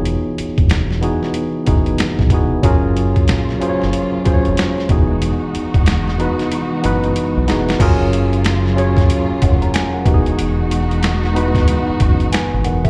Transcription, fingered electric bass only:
Already playing: E1
0.40 muted fingered electric bass stroke
0.59 E1
1.69 F#1
2.20 B1
2.31 E1
2.64 F#1
3.30 A#1
3.83 F#1
4.27 muted fingered electric bass stroke
4.48 F1
4.90 E1
5.56 muted fingered electric bass stroke
5.75 E1
6.85 F#1
7.37 B1
7.49 E1
7.81 F#1
9.31 muted fingered electric bass stroke
9.43 F1
10.07 E1
10.40 E1
11.90 muted fingered electric bass stroke
12.01 F#1
12.54 G#1
12.66 E1

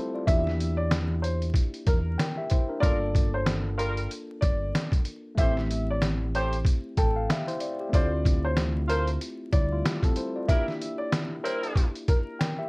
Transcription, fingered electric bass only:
0.27 E2
1.87 E2
2.83 G1
4.42 G1
5.38 A1
6.98 A1
7.93 D2
9.53 D2

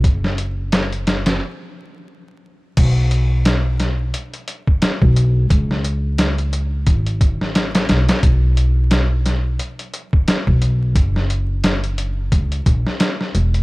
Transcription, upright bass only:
0.04 F#1
2.77 B1
5.02 B1
5.50 C#2
6.87 G#1
7.89 B1
8.23 B1
10.47 B1
10.95 F#1
12.32 C#2
12.66 A#1
13.35 E1

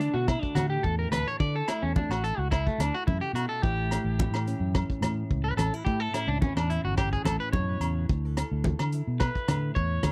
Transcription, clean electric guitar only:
0.00 D4
0.14 F#4
0.27 E4
0.42 D4
0.55 F#4
0.70 G4
0.83 A4
0.99 A#4
1.12 B4
1.28 C#5
1.40 D5
1.56 A4
1.68 E4
1.82 C#4
1.96 D4
2.11 F#4
2.24 A4
2.39 F#4
2.51 E4
2.67 A3
2.80 D4
2.94 F#4
3.07 E4
3.21 G4
3.35 F#4
3.49 A4
3.62 G4
5.44 B4
5.57 A4
5.85 G4
6.00 A4
6.13 E4
6.28 D4
6.42 C#4
6.57 D4
6.70 E4
6.85 F#4
6.98 G4
7.13 G#4
7.25 A4
7.40 B4
7.53 C#5
9.20 B4
9.75 C#5

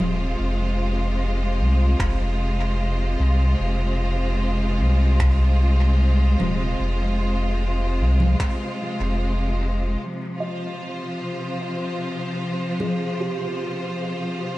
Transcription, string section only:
Already playing: C3 G#3 F4 C5
10.00 C3
10.06 F3
10.37 F4 C5

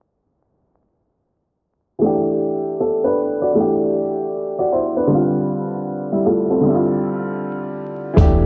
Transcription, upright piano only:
1.99 E3 A3
2.04 D4 G4
2.80 A4
3.04 D4 B4
3.42 F#4 D5
3.53 E3 A3
3.58 D4 G4
4.59 F#4 D5
4.72 E4 C5
4.97 D4 B4
5.07 D3 G3
5.12 C4 F4
6.12 G3 E4
6.25 A3 F4
6.50 C4 A4
6.60 D3 G3
6.65 C4 E4
6.74 F4
8.13 E3 A3
8.18 D4 G4

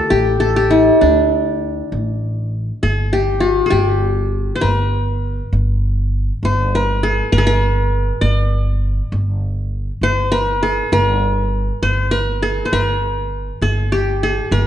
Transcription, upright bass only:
0.12 A1
1.02 D2
1.92 A1
2.83 G1
3.72 G1
4.62 G1
5.53 G1
6.43 G1
7.33 G1
8.22 G1
9.12 G1
10.01 G1
10.92 G1
11.82 G1
12.73 G1
13.61 G1
14.51 G1

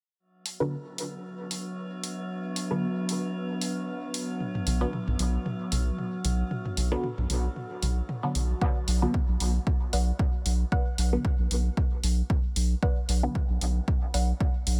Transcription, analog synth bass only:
4.67 B1
5.08 B1
5.19 B1
5.72 B1
6.25 B1
6.77 B1
7.18 B1
7.30 B1
7.83 B1
8.35 B1
8.88 B1
9.29 B1
9.41 B1
9.93 B1
10.46 B1
10.98 B1
11.39 B1
11.51 B1
12.04 B1
12.56 B1
13.09 B1
13.50 B1
13.62 B1
14.14 B1
14.67 B1

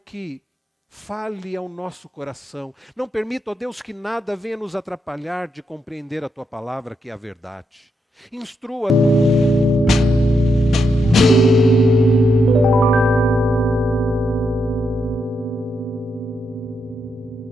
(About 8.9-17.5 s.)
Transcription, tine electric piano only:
Already playing: D3 G#3 C4 E4 G#4 D5
11.04 A2
11.11 E3
11.17 B3 A4
11.23 C4
11.30 G4
12.48 B4
12.55 D5
12.64 G5
12.73 B5
12.82 D6
12.93 G6

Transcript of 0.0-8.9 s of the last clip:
que fale ao nosso coração. Não permita, ó Deus, que nada venha nos atrapalhar de compreender a tua palavra, que é a verdade. Instrua